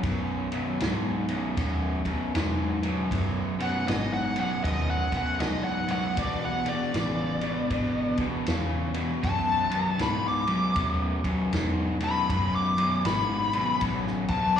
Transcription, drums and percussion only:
0.03 kick, ride
0.52 ride
0.80 snare, ride
1.28 ride
1.57 kick, ride
2.05 kick, ride
2.35 snare, ride
2.83 ride
3.11 kick, ride
3.60 ride
3.88 snare, ride
4.36 ride
4.64 kick, ride
5.12 kick, ride
5.40 snare, ride
5.88 ride
6.17 kick, ride
6.66 ride
6.94 snare, ride
7.41 ride
7.70 kick, ride
8.17 kick, ride
8.46 snare, ride
8.94 ride
9.23 kick, ride
9.71 ride
9.99 snare, ride
10.47 ride
10.76 kick, ride
11.24 kick, ride
11.53 snare, ride
12.00 ride
12.30 kick, ride
12.78 ride
13.05 snare, ride
13.53 ride
13.81 kick, ride
14.07 snare
14.28 kick, ride

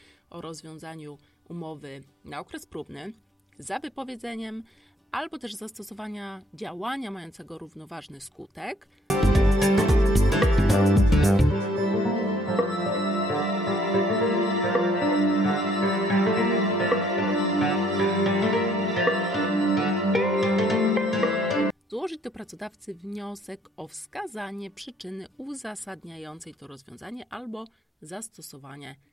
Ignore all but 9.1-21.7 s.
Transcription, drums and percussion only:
9.23 high bongo, cabasa
9.35 kick, cabasa
9.51 cabasa
9.61 high conga, cabasa
9.78 low conga, cabasa
9.88 kick, low conga, cabasa
10.06 cabasa
10.16 cabasa
10.32 high bongo, high conga, cabasa
10.42 kick, cross-stick, cabasa
10.58 high conga, cabasa
10.70 high bongo, low conga, cabasa
10.86 cabasa
10.96 kick, high tom, cabasa
11.12 high tom, cabasa
11.24 cabasa
11.39 mid tom, cabasa
11.52 cabasa
11.78 cabasa
11.94 cabasa
12.32 cabasa
12.59 cross-stick
14.75 cross-stick
16.11 cabasa
16.65 cabasa
16.92 cross-stick, cabasa
17.20 cabasa
17.73 cabasa
18.27 cabasa
18.54 cabasa
18.81 cabasa
19.07 cross-stick, cabasa
19.35 cabasa
19.63 cabasa
19.89 cabasa
20.06 cabasa
20.97 cabasa
21.23 cross-stick, cabasa
21.51 cabasa
21.67 cabasa

